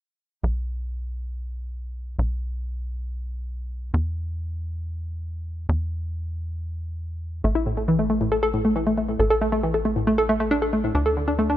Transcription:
0.43 analog synth bass B1
2.19 analog synth bass B1
3.94 analog synth bass E2
5.69 analog synth bass E2
7.44 analog synth bass A1, synth arpeggio sound A3
7.55 synth arpeggio sound E4
7.66 synth arpeggio sound A2
7.77 synth arpeggio sound A3
7.88 synth arpeggio sound E3
7.99 synth arpeggio sound A3
8.10 synth arpeggio sound A3
8.21 synth arpeggio sound A2
8.32 synth arpeggio sound A4
8.43 synth arpeggio sound A4
8.54 synth arpeggio sound A2
8.65 synth arpeggio sound A3
8.76 synth arpeggio sound E3
8.87 synth arpeggio sound A3
8.98 synth arpeggio sound A3
9.09 synth arpeggio sound A2
9.19 analog synth bass A1, synth arpeggio sound A4
9.30 synth arpeggio sound A4
9.41 synth arpeggio sound A3
9.52 synth arpeggio sound A3
9.63 synth arpeggio sound E3
9.74 synth arpeggio sound A4
9.85 synth arpeggio sound A3
9.96 synth arpeggio sound A2
10.07 synth arpeggio sound A3
10.18 synth arpeggio sound A4
10.29 synth arpeggio sound A3
10.40 synth arpeggio sound A3
10.51 synth arpeggio sound D4
10.62 synth arpeggio sound A4
10.73 synth arpeggio sound A3
10.84 synth arpeggio sound A2
10.95 analog synth bass D2, synth arpeggio sound D4
11.06 synth arpeggio sound A4
11.17 synth arpeggio sound D3
11.28 synth arpeggio sound D4
11.39 synth arpeggio sound A3
11.50 synth arpeggio sound D4

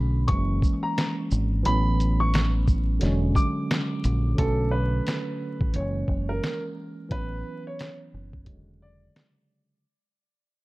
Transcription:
Already playing: fingered electric bass B1, tine electric piano D3 F#3 A3 C#4, upright piano B5
0.27 fingered electric bass F#1, tine electric piano E3 G#3 A#3, upright piano C#6, kick, closed hi-hat
0.33 tine electric piano C#4
0.62 kick, shaker
0.83 upright piano A#5
0.98 snare, clap, closed hi-hat
1.31 fingered electric bass G#1, shaker
1.63 fingered electric bass A1, tine electric piano E3 F#3 B3, upright piano B5, closed hi-hat
1.69 tine electric piano C#4
2.00 closed hi-hat, shaker
2.20 upright piano C#6
2.34 snare, clap, closed hi-hat
2.68 kick, shaker
2.99 fingered electric bass E1, tine electric piano D3 F#3 G#3, snare, closed hi-hat
3.05 tine electric piano C#4
3.35 upright piano D6, kick, shaker
3.71 snare, clap, closed hi-hat
4.04 fingered electric bass A#1, closed hi-hat, shaker
4.35 tine electric piano D3 F#3 A3, upright piano A4, kick, closed hi-hat
4.39 fingered electric bass B1, tine electric piano C#4
4.71 upright piano B4
5.07 snare, clap, closed hi-hat
5.61 fingered electric bass A1, kick
5.73 fingered electric bass F#1, tine electric piano E3 G#3 A#3, upright piano C#5, closed hi-hat
5.79 tine electric piano C#4
6.08 fingered electric bass F#1, kick
6.29 upright piano A#4
6.44 snare, clap, closed hi-hat
7.09 fingered electric bass A1, tine electric piano E3 F#3 B3, upright piano B4, kick, closed hi-hat
7.14 tine electric piano C#4
7.67 upright piano C#5
7.79 snare, clap, closed hi-hat
8.14 fingered electric bass F#1
8.33 kick
8.45 fingered electric bass E1, tine electric piano D3 F#3 G#3, kick, closed hi-hat
8.50 tine electric piano C#3
8.82 upright piano D5
9.16 snare, clap, closed hi-hat

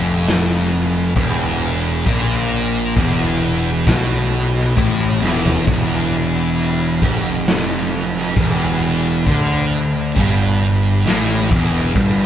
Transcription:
Already playing: picked electric bass F1, distorted electric guitar F2
0.27 snare, crash
1.15 picked electric bass E1, distorted electric guitar E2, kick, crash
2.06 picked electric bass A#1, distorted electric guitar A#2, kick, crash
2.96 picked electric bass E1, distorted electric guitar E2, kick, crash
3.87 picked electric bass B1, distorted electric guitar B2, kick, snare, crash
4.57 snare
4.76 picked electric bass A1, distorted electric guitar A2, kick, crash
5.21 picked electric bass E1, distorted electric guitar E2, snare
5.46 floor tom
5.67 picked electric bass E1, distorted electric guitar E2, kick, crash
6.57 crash
7.01 picked electric bass F1, distorted electric guitar F2, kick
7.46 snare, crash
8.16 snare
8.36 picked electric bass E1, distorted electric guitar E2, kick, crash
9.25 picked electric bass D2, distorted electric guitar D3, kick, crash
10.15 picked electric bass G1, distorted electric guitar G2, kick, crash
11.05 picked electric bass A1, distorted electric guitar A2, snare, crash
11.51 picked electric bass E1, distorted electric guitar E2, kick
11.95 picked electric bass G1, distorted electric guitar G2, kick, crash

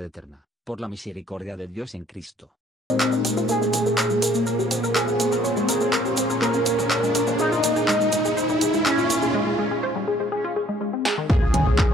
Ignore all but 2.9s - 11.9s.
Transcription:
Already playing: synth drone A#2, analog polysynth C4, ambient pad D#4 G4 A#4, riser
3.00 synth arpeggio sound D#5, clap, shaker
3.12 synth arpeggio sound D#4, shaker
3.25 analog synth bass D#2, synth arpeggio sound G5, closed hi-hat, shaker
3.37 analog synth bass D#2, synth arpeggio sound F4, shaker
3.49 synth arpeggio sound A#3, ambient pad A#3 F4 G#4 C5 C#5, analog polysynth G#4, shaker
3.62 analog synth bass A#1, synth arpeggio sound A#3, shaker
3.73 synth arpeggio sound A#3, closed hi-hat, mid tom, shaker
3.86 analog synth bass A#1, synth arpeggio sound A#4, shaker
3.97 synth arpeggio sound C#5, clap, shaker
4.10 synth arpeggio sound G#3, shaker
4.22 analog synth bass A#1, synth arpeggio sound A#4, closed hi-hat, shaker
4.34 analog synth bass A#1, synth arpeggio sound A#3, shaker
4.47 synth arpeggio sound A#4, shaker
4.59 analog synth bass A#1, synth arpeggio sound G4, shaker
4.71 synth arpeggio sound C4, closed hi-hat, mid tom, shaker
4.84 analog synth bass A#1, synth arpeggio sound A#4, shaker
4.95 synth arpeggio sound A#3, analog polysynth G#4, clap, shaker
5.08 synth arpeggio sound A#3, shaker
5.20 analog synth bass A#1, synth arpeggio sound A#3, closed hi-hat, shaker
5.32 analog synth bass A#1, synth arpeggio sound A#4, shaker
5.44 synth arpeggio sound C#5, shaker
5.57 analog synth bass A#1, synth arpeggio sound G#3, shaker
5.69 synth arpeggio sound A#4, closed hi-hat, mid tom, shaker
5.81 analog synth bass A#1, synth arpeggio sound A#3, shaker
5.93 synth arpeggio sound A#4, clap, shaker
6.05 synth arpeggio sound G4, shaker
6.17 analog synth bass C2, synth arpeggio sound C4, closed hi-hat, shaker
6.30 analog synth bass C2, synth arpeggio sound A#4, shaker
6.42 synth arpeggio sound A#3, analog polysynth A#4, clap, shaker
6.53 analog synth bass A#1, synth arpeggio sound A#3, shaker
6.66 synth arpeggio sound A#3, closed hi-hat, shaker
6.79 analog synth bass A#1, synth arpeggio sound A#4, mid tom, shaker
6.90 synth arpeggio sound C#5, clap, shaker
7.03 synth arpeggio sound G#3, shaker
7.15 analog synth bass C#2, synth arpeggio sound A#4, closed hi-hat, shaker
7.27 analog synth bass C#2, synth arpeggio sound A#3, mid tom, shaker
7.39 analog polysynth D#4, ambient pad D#4, synth arpeggio sound G#4, shaker
7.52 synth arpeggio sound F4, shaker
7.64 synth arpeggio sound A#3, closed hi-hat, mid tom, shaker
7.76 analog synth bass G#1, synth arpeggio sound G#4, shaker
7.88 synth arpeggio sound G#3, clap, shaker
8.01 synth arpeggio sound G#3, shaker
8.12 analog synth bass G#1, synth arpeggio sound G#3, closed hi-hat, shaker
8.25 analog synth bass G#1, synth arpeggio sound G#4, shaker
8.37 synth arpeggio sound C5, shaker
8.49 analog synth bass G#1, synth arpeggio sound G3, shaker
8.61 synth arpeggio sound G#4, closed hi-hat, mid tom, shaker
8.74 synth arpeggio sound G#3, shaker
8.86 analog polysynth C#4, synth arpeggio sound G#4, clap, shaker
8.98 synth arpeggio sound F4, shaker
9.10 analog synth bass G#1, synth arpeggio sound A#3, closed hi-hat, shaker
9.22 synth arpeggio sound G#4, shaker
9.34 synth arpeggio sound G#3
9.47 synth arpeggio sound G#3
9.59 synth arpeggio sound G#3
9.71 synth arpeggio sound G#4
9.83 synth arpeggio sound C5
9.96 synth arpeggio sound G3
10.08 synth arpeggio sound G#4
10.20 synth arpeggio sound G#3
10.32 synth arpeggio sound G#4
10.44 synth arpeggio sound F4
10.56 synth arpeggio sound G#4
10.69 synth arpeggio sound G#3
10.81 synth arpeggio sound G#3
10.93 synth arpeggio sound C4
11.05 synth arpeggio sound G#4, snare
11.18 synth arpeggio sound D#3
11.30 synth drone A#2, ambient pad A#3 F4 C#5, synth arpeggio sound A#3, analog polysynth G#4, kick, impact
11.42 analog synth bass A#1, synth arpeggio sound F4
11.54 synth arpeggio sound C#4, closed hi-hat, mid tom
11.66 analog synth bass A#1, synth arpeggio sound C#5
11.78 synth arpeggio sound A#4, kick, clap

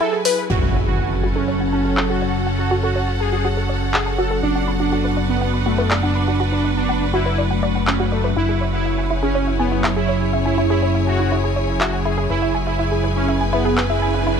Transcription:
Already playing: ambient pad F#3 E4 G#4, string section E4 G#4 B4 G#5
0.01 synth pluck E4, analog polysynth A4
0.13 synth pluck G#4
0.25 analog polysynth B4, synth pluck B4, open hi-hat
0.50 analog synth bass F#1, ambient pad F#3 C#4 A4, string section C#4, synth pluck F#4, analog polysynth F#4, impact
0.62 synth pluck A4
0.68 string section F#4
0.74 synth pluck C#5
0.87 analog polysynth F#4, string section F#5
0.99 string section A4, synth pluck F#5
1.11 synth pluck A5
1.24 synth pluck F#4
1.36 analog polysynth C#4, synth pluck A4
1.48 synth pluck C#5
1.60 synth pluck F#5
1.73 analog polysynth C#4, synth pluck A5
1.85 synth pluck F#4
1.97 synth pluck F#4, clap
2.10 analog polysynth F#4, synth pluck A4
2.22 synth pluck C#5
2.47 synth pluck F#5
2.59 analog polysynth F#4, synth pluck A5
2.71 synth pluck F#4
2.83 analog polysynth F#4, synth pluck A4
2.96 synth pluck C#5
3.08 synth pluck F#5
3.20 analog polysynth G#4, synth pluck A5
3.33 synth pluck F#4
3.45 synth pluck F#4
3.57 synth pluck A4
3.69 synth pluck C#5
3.94 analog polysynth G#4, synth pluck F#5, clap
4.06 synth pluck A5
4.18 synth pluck F#4, analog polysynth A4
4.31 synth pluck A4
4.43 analog synth bass F#1, ambient pad B3 D4, analog polysynth D4, string section D4, synth pluck D5
4.55 synth pluck F#5
4.68 synth pluck B5
4.80 analog polysynth D4, synth pluck F#4
4.85 string section B4
4.92 synth pluck F#4
5.05 synth pluck B4
5.17 synth pluck D5
5.29 analog polysynth B3
5.41 synth pluck F#5
5.54 synth pluck B5
5.66 analog polysynth A3, synth pluck F#4
5.78 synth pluck B4
5.91 synth pluck D5, clap
6.03 analog polysynth D4, synth pluck F#5
6.15 synth pluck B5
6.28 synth pluck F#4
6.40 ambient pad A3, synth pluck F#4
6.52 analog polysynth D4, synth pluck B4
6.65 synth pluck D5
6.77 analog polysynth D4
6.89 synth pluck F#5
7.01 synth pluck B5
7.14 analog polysynth E4, synth pluck F#4
7.26 synth pluck B4
7.38 synth pluck D5
7.51 synth pluck F#5
7.63 synth pluck D5
7.75 synth pluck F#5
7.87 analog polysynth C#4, synth pluck D6, clap
8.00 synth pluck F#4
8.12 analog polysynth A3, synth pluck D5
8.24 synth pluck B4
8.36 analog synth bass F#1, ambient pad C#4 E4, analog polysynth E4, synth pluck E4, string section E4
8.49 synth pluck G#4
8.56 string section G#4 C#5
8.61 synth pluck C#5
8.74 analog polysynth E4
8.86 synth pluck E5
8.98 synth pluck G#5
9.04 string section G#5
9.10 synth pluck E4
9.23 analog polysynth C#4, synth pluck G#4
9.35 synth pluck C#5
9.47 synth pluck E5
9.59 analog polysynth B3, synth pluck G#5
9.72 synth pluck E4
9.84 synth pluck E4, clap
9.96 analog polysynth E4, synth pluck G#4
10.09 synth pluck C#5
10.33 synth pluck E5
10.46 analog polysynth E4, synth pluck G#5
10.58 synth pluck E4
10.70 analog polysynth E4, synth pluck G#4
10.83 synth pluck C#5
10.95 synth pluck E5
11.07 analog polysynth F#4, synth pluck G#5
11.20 synth pluck E4
11.32 synth pluck E4
11.44 synth pluck G#4
11.56 synth pluck C#5
11.81 analog polysynth F#4, synth pluck E5, clap
11.93 synth pluck G#5
12.05 synth pluck E4, analog polysynth G#4
12.18 synth pluck G#4
12.30 analog synth bass F#1, ambient pad F#3 G#4, analog polysynth E4, synth pluck B4, riser
12.42 synth pluck E5
12.55 synth pluck G#5
12.64 synth pluck E4, analog polysynth E4, string section B4
12.79 synth pluck E4
12.92 synth pluck G#4
13.04 synth pluck B4
13.16 analog polysynth C#4
13.28 synth pluck E5
13.41 synth pluck G#5
13.53 analog polysynth B3, synth pluck E4
13.65 synth pluck G#4
13.78 synth pluck B4, clap
13.90 analog polysynth E4, synth pluck E5
14.02 synth pluck G#5
14.14 synth pluck E4
14.27 synth pluck E4

